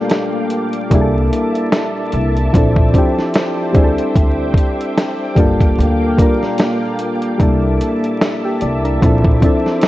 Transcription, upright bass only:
0.91 C2
2.13 C2
2.54 A#1
3.75 D2
4.16 D2
5.37 G1
5.79 D2
7.40 C2
8.62 C2
9.03 A#1

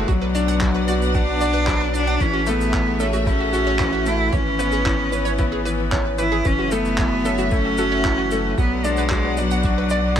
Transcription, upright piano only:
Already playing: A3
0.08 F#3
0.35 D4
0.62 F#3
0.89 F#4
1.15 D4
1.41 D5
1.68 F#3
1.94 D4
2.21 E3
2.47 A3
2.74 E3
3.00 C#4
3.27 A3
3.53 F#4
3.80 E3
4.06 A3
4.33 E3
4.59 B3
4.86 E3
5.12 C#4
5.39 B3
5.65 E3
5.92 C#4
6.18 E3
6.45 E3
6.72 A3
6.98 E3
7.25 C#4
7.51 A3
7.78 F#4
8.05 E3
8.32 A3
8.58 F#3
8.84 D4
9.11 F#3
9.38 F#4
9.64 D4
9.91 D5

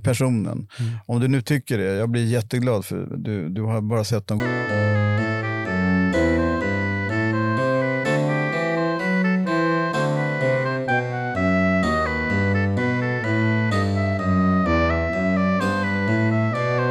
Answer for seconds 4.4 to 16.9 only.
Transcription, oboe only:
4.46 A4
4.95 G#4
5.18 A4
5.43 G4
5.66 A4
6.14 B4
6.38 C5
6.61 B4
7.10 A4
7.33 C5
7.81 B4
8.05 A4
8.28 G4
8.77 C5
9.00 B4
9.24 A4
9.47 C5
9.93 C5
10.17 B4
10.65 C5
10.88 G5
11.12 F#5
11.36 E5
11.83 D#5
12.06 B4
12.54 A4
12.77 B4
13.02 A4
13.24 B4
13.71 D#5
13.96 E5
14.19 D#5
14.66 D5
14.90 E5
15.37 D5
15.60 C5
15.84 B4
16.31 E5
16.54 D5
16.79 C5

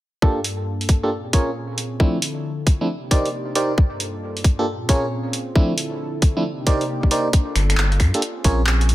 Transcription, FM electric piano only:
0.22 A#3 D4 F4 G4 A4
1.03 A#3 D4 F4 G4 A4
1.33 C#4 F4 G#4 A#4 C#5
2.00 F3 A3 C4 D4 E4
2.81 F3 A3 C4 D4 E4
3.11 D#4 G4 A#4 C5 D5
3.56 D#4 G4 A#4 C5 D5
4.59 A#3 D4 F4 G4 A4
4.89 C#4 F4 G#4 A#4 C#5
5.55 F3 A3 C4 D4 E4
6.37 F3 A3 C4 D4 E4
6.67 D#4 G4 A#4 C5 D5
7.11 D#4 G4 A#4 C5 D5
8.15 A#3 D4 F4 G4 A4
8.45 C#4 F4 G#4 A#4 C#5

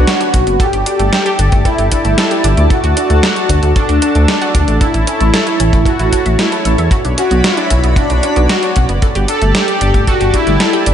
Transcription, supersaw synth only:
Already playing: F#4
0.60 G4
1.65 E4
1.92 E4
2.71 F#4
3.76 D4
4.02 D4
4.81 E4
5.86 F#4
6.39 E4
7.18 F#4
7.44 E4
7.97 D4
8.50 F#4
9.29 A4
9.55 G4
10.07 F#4
10.34 E4

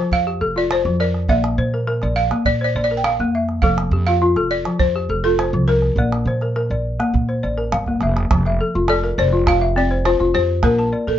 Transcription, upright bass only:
0.11 F2
0.41 F1
0.85 F2
1.29 A#1
1.58 A#2
2.03 A#1
2.46 A#2
2.75 A#1
3.20 F2
3.63 F1
3.91 F2
4.36 F1
4.80 F2
5.09 F1
5.53 C2
5.96 A#1
6.25 A#2
6.70 A#1
7.14 A#2
7.44 A1
7.73 G1
8.01 F1
8.31 F1
8.75 F1
9.18 F1
10.20 F1
10.35 F2
10.63 A#1
11.07 A#1

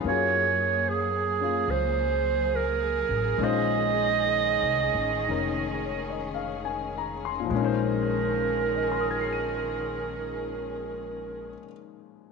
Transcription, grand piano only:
0.04 A#3 C#4 F4 F#4
0.09 G#4
1.41 C#4 F4
3.38 G#3 C#4 D#4
3.42 F4 C5
5.28 C#4 D#4 A#4
5.85 C#5
6.10 D#5
6.34 F5
6.65 G#5
6.98 A#5
7.25 C6
7.40 A#2
7.45 F3
7.50 G#3
7.55 C#4
7.59 D#4
7.64 C5
8.75 D#5
8.83 G#5
8.92 C6
9.01 D#6
9.11 G#6
9.21 C7
9.33 D#7

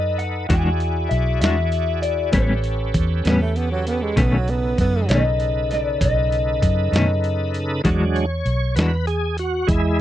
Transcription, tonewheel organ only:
Already playing: D#4 A4 B4
0.50 E4 F#4 G#4 D5
2.33 C#4 G4 A4 B4
4.18 C#3 D#4 A4 B4
7.85 F#3 G#3 D4
8.16 C#5
8.76 B4
9.07 G#4
9.39 F#4
9.67 G#3 E4

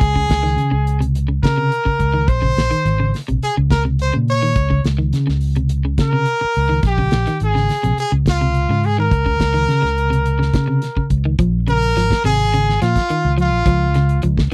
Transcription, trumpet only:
Already playing: G#4
1.43 A#4
2.28 C5
3.43 G#4
3.71 A#4
4.01 C5
4.30 C#5
6.01 A#4
6.87 G4
7.44 G#4
8.00 G#4
8.29 F4
8.85 G#4
9.00 A#4
11.69 A#4
12.25 G#4
12.82 F4
13.40 F4

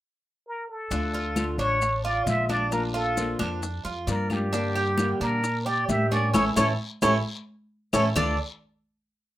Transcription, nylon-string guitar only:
0.91 D3 A3 D4 F4
1.36 D3 A3 D4 F4
1.81 muted nylon-string guitar stroke
2.26 D3 A3 D4 F4
2.49 A3 D4 F4
2.71 F3 A#3 D4 F4
3.17 F3 A#3 D4 F4
3.63 muted nylon-string guitar stroke
4.08 F3 A#3 D4 F4
4.30 A#3 D4 F4
4.53 D3 G3 A#3 D4 G4
4.99 D3 G3 A#3 D4 G4
5.44 muted nylon-string guitar stroke
5.89 G3 A#3 D4 G4
6.11 G3 A#3 D4 G4
6.34 E3 A3 C#4
6.57 E3 A3 C#4
7.02 E3 A3 C#4
7.93 E3 A3 C#4
8.16 D3 A3 D4 F4

